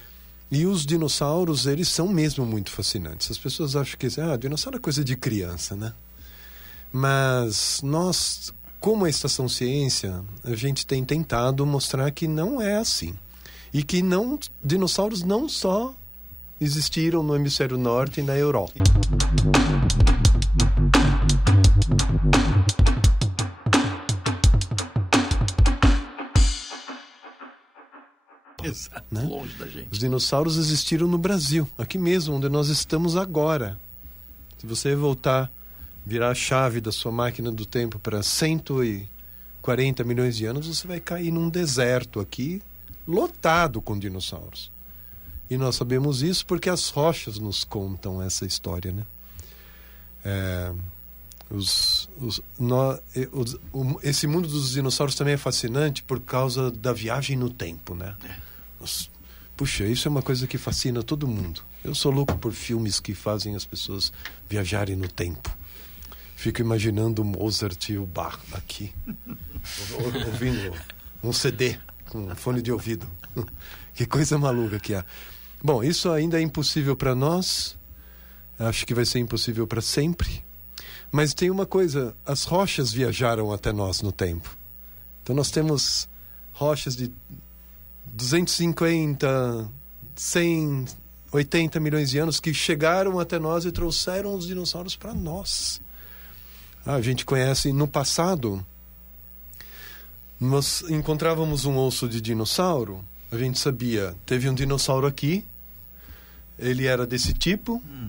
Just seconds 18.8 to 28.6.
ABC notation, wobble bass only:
X:1
M:4/4
L:1/16
Q:"Swing 16ths" 1/4=172
K:Gm
V:1 name="Wobble bass" clef=bass
G,,2 G,,,4 G,,,4- G,,, B,,, D,,,4 | G,,,12- G,,,2 G,,2- | G,,2 G,,,4 G,,,4 G,,2 z4 | z16 |
z16 | z16 | z16 |]